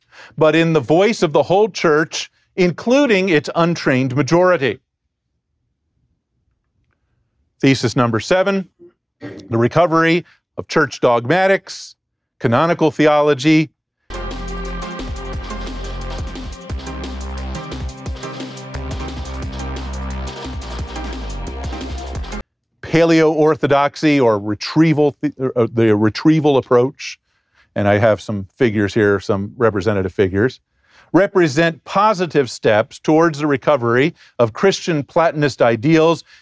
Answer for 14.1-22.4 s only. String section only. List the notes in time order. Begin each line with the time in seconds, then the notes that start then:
Already playing: F3 C4 G4
16.70 C3 G3
19.42 A#3
22.15 F3 C4 G4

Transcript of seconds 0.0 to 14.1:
but in the voice of the whole church including its untrained majority. Thesis number seven the recovery of church dogmatics, canonical theology,